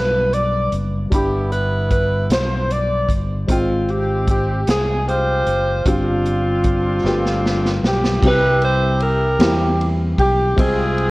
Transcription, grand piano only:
0.00 1.12 G2 medium
0.00 1.07 B3 soft
0.00 1.08 F4 soft
0.00 1.09 A4 medium
0.00 1.07 E5 soft
1.10 2.26 G2 soft
1.10 3.44 G3 soft
1.10 3.44 D4 soft
1.10 3.45 E4 soft
1.10 3.45 B5 medium
3.47 4.63 G#2 medium
3.47 5.80 G#3 medium
3.47 5.81 C4 soft
3.47 5.82 F4 soft
3.47 5.82 G5 medium
5.86 7.00 G2 soft
5.86 7.03 C4 soft
5.86 7.03 D4 soft
5.86 7.04 F4 soft
5.86 7.04 G4 medium
7.05 8.19 G2 medium
7.05 8.22 A3 medium
7.05 8.23 F4 medium
7.05 8.23 G4 medium
7.05 8.22 B4 medium
8.23 9.37 C3 medium
8.23 9.38 G3 medium
8.23 9.39 C4 medium
8.23 9.39 E4 medium
8.23 9.40 G4 medium
9.39 10.54 E3 medium
9.39 10.57 G3 medium
9.39 10.57 A#3 medium
9.39 10.55 C4 medium
9.39 10.58 E4 medium
9.39 10.58 G4 medium
10.57 11.10 C3 medium
10.57 11.10 G#3 medium
10.57 11.10 C4 medium
10.57 11.10 F4 medium
10.57 11.10 G#4 medium
10.57 11.10 C5 medium

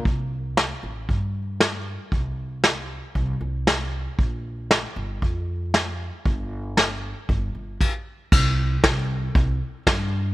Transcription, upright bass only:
0.05 0.70 C2 medium
0.83 1.05 A1 medium
1.09 1.96 G2 medium
2.12 2.99 C2 medium
3.15 3.37 C2 loud
3.41 4.06 C2 medium
4.19 4.84 A#1 medium
4.96 5.18 G1 medium
5.22 6.09 F2 medium
6.26 7.12 G1 medium
7.29 7.51 G1 medium
7.55 7.76 G1 medium
8.32 8.75 C2 loud
8.84 9.27 C2 loud
9.35 9.57 C2 loud
9.87 10.34 G2 loud

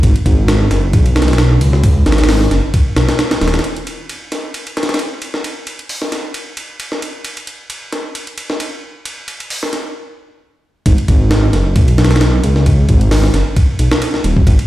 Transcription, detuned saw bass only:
0.03 0.13 G#1 medium
0.26 0.67 G#1 loud
0.71 0.95 F#1 loud
0.94 1.58 B1 loud
1.61 2.03 C#2 medium
2.06 2.48 G#1 loud
2.51 2.61 F#1 loud
2.96 3.06 B1 medium
3.41 3.60 D#1 medium
10.86 10.96 G#1 medium
11.08 11.50 G#1 loud
11.53 11.77 F#1 loud
11.76 12.40 B1 medium
12.44 12.85 C#2 medium
12.89 13.31 G#1 loud
13.34 13.44 F#1 loud
13.79 13.89 B1 medium
14.24 14.43 D#1 loud
14.47 14.56 G#1 loud

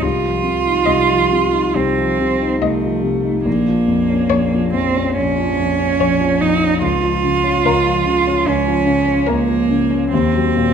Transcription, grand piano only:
0.02 0.85 C2 soft
0.24 0.58 F3 soft
0.44 0.79 C3 soft
0.66 1.01 D#4 soft
0.87 1.74 C2 soft
1.09 1.45 F3 soft
1.32 1.67 C3 soft
1.53 1.89 D#4 soft
1.75 2.60 C2 soft
1.98 2.33 F3 soft
2.20 2.54 C3 soft
2.41 2.75 D#4 soft
2.61 3.43 C2 soft
2.83 3.17 F3 soft
3.03 3.37 C3 soft
3.25 3.46 D#4 soft
3.45 4.28 A#1 medium
3.67 4.01 F3 soft
3.88 4.22 F2 soft
4.10 4.43 C#4 soft
4.30 5.16 A#1 medium
4.53 4.86 F3 soft
4.74 5.07 F2 soft
4.97 5.30 C#4 soft
5.18 5.98 A#1 soft
5.38 5.71 F3 soft
5.59 5.92 F2 soft
5.80 6.13 C#4 soft
6.00 6.80 A#1 soft
6.21 6.54 F3 soft
6.42 6.74 F2 soft
6.62 6.83 C#4 soft
6.81 7.64 C#2 soft
7.02 7.35 F3 soft
7.24 7.56 C#3 soft
7.44 7.76 C#4 soft
7.65 8.45 C#2 medium
7.86 8.18 F3 soft
8.05 8.38 C#3 soft
8.27 8.59 C#4 soft
8.46 9.27 C#2 medium
8.68 8.99 F3 soft
8.86 9.19 C#3 soft
9.06 9.39 C#4 soft
9.29 10.10 C#2 medium
9.48 9.82 F3 soft
9.70 10.04 C#3 soft
9.90 10.12 C#4 soft
10.13 10.73 D#2 medium
10.35 10.68 F#3 soft
10.57 10.73 A#2 soft

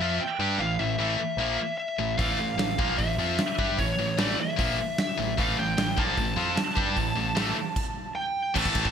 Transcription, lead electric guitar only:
0.00 0.22 E5 medium
0.21 0.59 G5 medium
0.59 0.80 F5 medium
0.79 1.77 E5 medium
1.78 2.19 E5 medium
2.17 3.00 F5 loud
2.98 3.78 E5 loud
3.79 4.19 C#5 medium
4.20 4.39 D5 medium
4.40 4.99 E5 loud
5.00 5.36 E5 medium
5.40 5.58 F5 loud
5.58 5.99 G5 loud
5.99 8.13 A5 loud
8.15 8.52 G5 loud
8.58 8.92 A5 loud

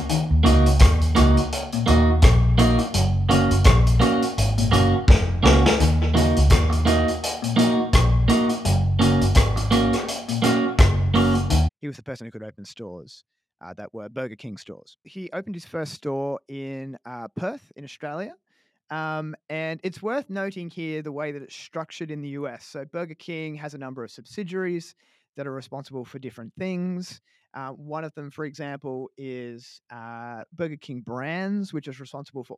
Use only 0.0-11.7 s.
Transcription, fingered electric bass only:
0.31 0.44 D#2 loud
0.46 0.79 C#2 medium
0.81 1.14 D#2 loud
1.18 1.36 C#2 medium
1.88 2.21 D#2 loud
2.23 2.75 A#1 medium
2.95 3.47 F#1 loud
3.51 3.65 F#1 medium
3.66 3.99 A#1 loud
4.38 4.71 G#1 medium
4.73 4.92 F#1 medium
5.09 5.42 F1 loud
5.45 5.63 C#2 loud
5.80 6.32 D#2 loud
6.37 6.51 C#2 medium
6.51 7.03 D#2 loud
7.94 8.27 A#1 medium
8.66 9.18 F#1 loud
9.22 9.35 F#1 medium
9.37 9.89 G#1 medium
10.79 11.46 F#1 loud
11.51 11.69 D#2 medium

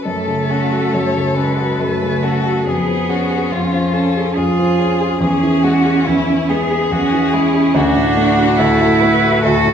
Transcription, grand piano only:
0.05 0.93 F#2 soft
0.27 0.63 C#3 soft
0.50 0.85 C#4 soft
0.72 1.07 F#4 soft
0.94 1.78 F#2 soft
1.16 1.50 C#3 soft
1.36 1.71 C#4 soft
1.57 1.93 F#4 soft
1.79 2.63 F#2 soft
2.02 2.36 C#3 soft
2.23 2.58 C#4 soft
2.45 2.67 F#4 soft
2.67 3.50 F2 soft
2.88 3.22 F3 soft
3.09 3.43 C#4 soft
3.31 3.65 G#4 soft
3.52 4.36 F2 soft
3.74 4.07 F3 soft
3.95 4.28 C#4 soft
4.17 4.50 G#4 soft
4.38 5.19 F2 soft
4.59 4.92 F3 soft
4.79 5.13 C#4 soft
5.01 5.21 G#4 soft
5.21 6.06 E2 medium
5.43 5.77 E3 soft
5.64 5.98 G#3 soft
5.85 6.19 G#4 soft
6.07 6.90 E2 soft
6.29 6.62 E3 soft
6.51 6.83 G#3 soft
6.71 7.04 G#4 soft
6.91 7.73 E2 soft
7.13 7.46 E3 soft
7.33 7.67 G#3 soft
7.54 7.75 G#4 soft
7.74 8.58 D2 medium
7.96 8.29 A2 soft
8.17 8.50 A3 soft
8.38 8.71 F#4 soft
8.59 9.43 D2 medium
8.81 9.14 A2 soft
9.02 9.35 A3 soft
9.24 9.57 F#4 soft
9.45 9.73 D2 medium
9.65 9.73 A2 soft

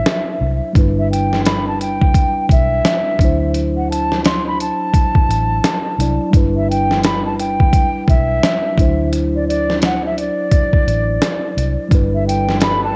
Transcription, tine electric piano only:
0.00 0.35 F#3 medium
0.00 0.36 D4 medium
0.00 0.37 E4 medium
0.00 0.38 C5 medium
0.73 3.14 G3 medium
0.73 3.15 D4 medium
0.73 3.16 E4 medium
0.79 3.17 B4 medium
3.19 5.94 F#3 medium
3.19 5.95 D4 medium
3.19 5.96 E4 medium
3.25 5.97 C5 medium
5.99 6.33 F#3 medium
5.99 6.32 D4 soft
5.99 6.34 E4 medium
5.99 6.35 D5 medium
6.31 8.72 G3 medium
6.31 8.73 D4 medium
6.35 8.74 E4 medium
6.35 8.75 B4 medium
8.75 11.51 F#3 medium
8.75 11.52 D4 medium
8.75 11.53 E4 medium
8.81 11.54 C5 medium
11.88 12.95 G3 medium
11.88 12.95 D4 medium
11.93 12.95 E4 medium
11.93 12.95 B4 medium

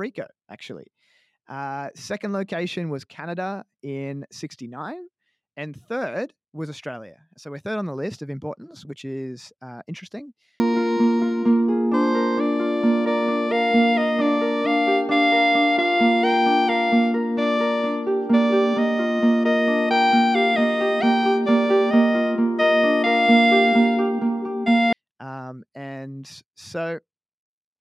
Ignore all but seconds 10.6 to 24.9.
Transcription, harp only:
10.60 10.99 A#3 medium
10.60 11.91 D4 medium
10.60 10.76 F4 medium
10.60 10.75 G#4 medium
10.60 11.05 A#4 medium
10.76 11.21 F4 medium
10.99 11.45 A#3 medium
11.22 12.59 F4 medium
11.45 12.83 A#3 medium
11.68 13.96 G#4 medium
11.91 12.37 D4 medium
12.15 13.05 A#4 medium
12.37 13.27 D4 medium
12.60 15.12 F4 medium
12.83 13.73 A#3 medium
13.06 13.50 A#4 medium
13.28 14.18 D4 medium
13.51 13.95 A#4 medium
13.73 16.00 A#3 medium
13.96 14.41 A#4 medium
14.19 14.64 D4 medium
14.41 15.32 A#4 medium
14.64 15.08 D4 medium
14.87 17.22 G4 medium
15.09 15.54 D4 medium
15.32 16.22 A#4 medium
15.55 16.45 D4 medium
15.78 18.30 F4 medium
16.00 16.91 A#3 medium
16.23 16.68 A#4 medium
16.46 17.36 D4 medium
16.69 17.14 A#4 medium
16.92 18.29 A#3 medium
17.14 17.60 A#4 medium
17.37 17.83 D4 medium
17.60 19.45 A#4 medium
17.83 19.67 D4 medium
18.06 18.52 G4 medium
18.29 18.76 A#3 medium
18.52 20.34 G4 medium
18.76 19.22 A#3 medium
18.99 21.51 F4 medium
19.22 20.12 A#3 medium
19.45 19.90 A#4 medium
19.67 22.47 D4 medium
19.90 22.02 A#4 medium
20.12 20.57 A#3 medium
20.35 20.80 G4 medium
20.57 21.02 A#3 medium
20.80 21.25 G4 medium
21.02 21.48 A#3 medium
21.25 21.70 G4 medium
21.48 21.92 A#3 medium
21.70 23.51 G4 medium
21.93 22.37 A#3 medium
22.15 24.67 F4 medium
22.38 23.28 A#3 medium
22.61 23.05 A#4 medium
22.83 24.93 D4 medium
23.06 24.90 A#4 medium
23.28 23.75 A#3 medium
23.51 23.98 G4 medium
23.75 24.21 A#3 medium
23.98 24.44 G4 medium
24.21 24.67 A#3 medium
24.45 24.93 G4 medium
24.67 24.93 A#3 medium

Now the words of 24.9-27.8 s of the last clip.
Um, and so